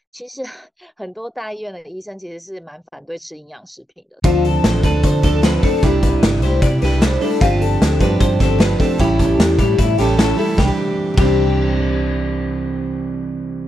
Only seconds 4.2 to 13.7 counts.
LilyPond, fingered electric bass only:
\new Staff \with { instrumentName = "Fingered electric bass" } { \clef bass \time 4/4 \key c \major \tempo 4 = 152 d,4 a,,8 d,8 d8 d,4 r8 | c,4 g,,8 c,8 c8 c,4 r8 | g,,4 d,8 g,8 g,8 g,,4 r8 | a,,4 e,8 a,8 a,8 a,,4 r8 |
c,8 r4 c,2~ c,8~ | c,1 | }